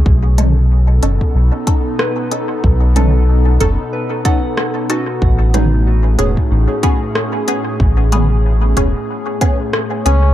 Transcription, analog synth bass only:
X:1
M:4/4
L:1/8
Q:"Swing 16ths" 1/4=93
K:Bmix
V:1 name="Analog synth bass" clef=bass
B,,,3 F,,, B,,, z3 | B,,,3 F,,, z4 | A,,,3 E,,, A,,, z3 | A,,,3 E,,, z3 C,, |]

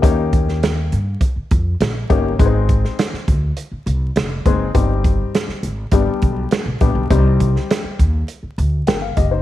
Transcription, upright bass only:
X:1
M:4/4
L:1/16
Q:1/4=102
K:Cm
V:1 name="Upright bass" clef=bass
E,,6 G,,2 z2 F,,2 B,,,2 G,,,2 | A,,,4 z2 D,,2 z2 C,,2 F,,,2 ^F,,,2 | G,,,4 z2 A,,,2 G,,, z =B,,,2 z B,,, _B,,, =B,,, | C,,4 z2 E,,2 z2 D,,2 G,,,2 ^F,,,2 |]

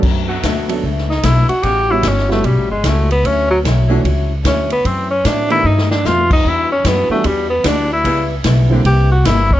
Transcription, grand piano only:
X:1
M:4/4
L:1/8
Q:"Swing" 1/4=150
K:Bm
V:1 name="Grand piano"
z3 [F,B,CDA] z4 | z [G,B,CEF] z [G,B,CEF] z4 | z3 [E,A,CDF] z4 | z3 [^D,A,B,=DG] z4 |
z3 [E,G,B,DF] z4 | z3 [D,G,^A,=CE] z4 |]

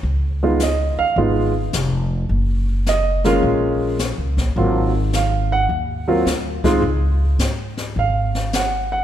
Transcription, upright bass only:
X:1
M:4/4
L:1/8
Q:"Swing" 1/4=106
K:Dblyd
V:1 name="Upright bass" clef=bass
D,,3 z A,,,2 F,,,2 | _G,,,4 B,,,2- (3B,,, D,, B,,, | A,,,4 E,,2 =D,,2 | D,,2 A,,2 A,,,4 |]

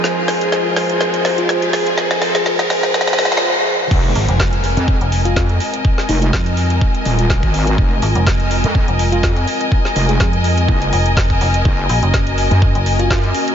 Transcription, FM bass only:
X:1
M:4/4
L:1/16
Q:"Swing 16ths" 1/4=124
K:Fphr
V:1 name="FM bass" clef=bass
z16 | z16 | z2 A,,, F,,,4 z2 F,,,3 z4 | z4 F,,4 z8 |
z2 A,,, F,,,4 z2 F,,,3 z4 | z4 F,,4 z2 F,,,2 F,,,2 F,,,2 | z2 B,,, G,,,4 z2 G,,,3 z4 |]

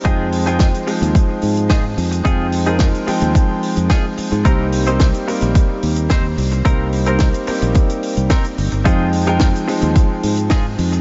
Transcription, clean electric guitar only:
X:1
M:4/4
L:1/16
Q:1/4=109
K:Fm
V:1 name="Clean electric guitar"
[EFA]2 z [EFA] z8 [EFA] z3 | [EFA]2 z [EFA] z8 [EFA] z3 | [CEB]2 z [CEc] z8 [CEc] z3 | [CEB]2 z [CEB] z8 [CEB] z3 |
[EFA]2 z [EFB] z8 [EFA] z3 |]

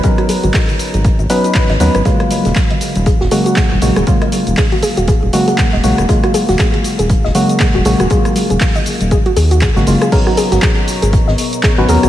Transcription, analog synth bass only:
X:1
M:4/4
L:1/16
Q:"Swing 16ths" 1/4=119
K:G#m
V:1 name="Analog synth bass" clef=bass
z3 G,,, z3 G,,, z G,,, z3 G,,, D,, G,,, | z3 D,,, z3 D,,, z D,,, z3 D,,, A,,, D,,, | z3 D,,, z3 D,,, z D,,, z3 D,,, A,,, D,,, | z3 D,,, z3 D,,, z D,,, z3 D,,, A,,, D,,, |
z3 D,,, z3 D,,, z2 D,,2 z G,,, F,,, z | z3 G,,, z3 G,,, z G,,, z3 G,,, D,, G,,, |]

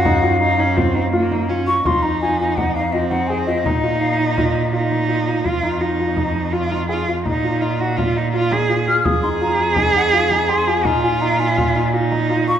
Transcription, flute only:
X:1
M:5/4
L:1/16
Q:1/4=167
K:Fphr
V:1 name="Flute"
f16 z2 d'2 | c'2 b2 a2 a2 g2 f2 e2 g2 a2 e2- | e4 f2 e8 z6 | z16 z4 |
z16 z2 f'3/2 f'/2 | e'2 c'2 b4 a2 g2 f2 a2 c'2 a2- | a2 a2 b2 a8 z4 d'2 |]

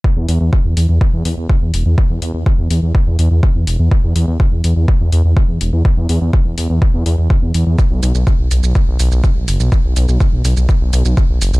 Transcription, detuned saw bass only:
X:1
M:4/4
L:1/16
Q:1/4=124
K:Bphr
V:1 name="Detuned saw bass" clef=bass
z E,, E,, E,, z E,, E,, E,, z E,, E,, E,, z E,, E,,, E,, | z E,, E,, E,, z E,, E,, E,, z E,, E,, E,, z E,, E,,, E,, | z E,, E,, E,, z E,, E,, E,, z E,, E,, E,, z E,, E,,, E,, | z E,, E,, E,, z E,, E,, E,, z E,, E,, E,, z E,, E,, E,, |
z B,,, B,,, B,,, z B,,, B,,, B,,, z B,,, B,,, B,,, z B,,, F,,, B,,, | z B,,, B,,, B,,, z B,,, B,,, B,,, z B,,, B,,, B,,, z B,,, F,,, B,,, |]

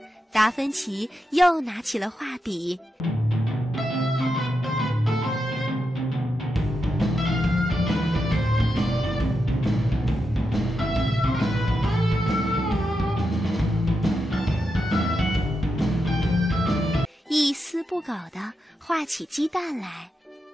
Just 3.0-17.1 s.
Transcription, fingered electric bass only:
X:1
M:4/4
L:1/8
Q:"Swing" 1/4=136
K:Dmix
V:1 name="Fingered electric bass" clef=bass
z8 | z8 | G,,,2 B,,, B,,, D,, E,, D,, ^C,, | D,,,2 F,,, F,,, A,,, B,,, A,,, B,,, |
D,,,2 F,,, F,,, A,,, B,,, A,,, ^G,,, | A,,,2 ^C,, C,, E,, F,, E,, F,, | A,,,2 ^C,, C,, E,, F,, E,, F,, | G,,,2 B,,, B,,, D,, E,, D,, C,, |]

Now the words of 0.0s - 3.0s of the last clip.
达芬奇又拿起了画笔，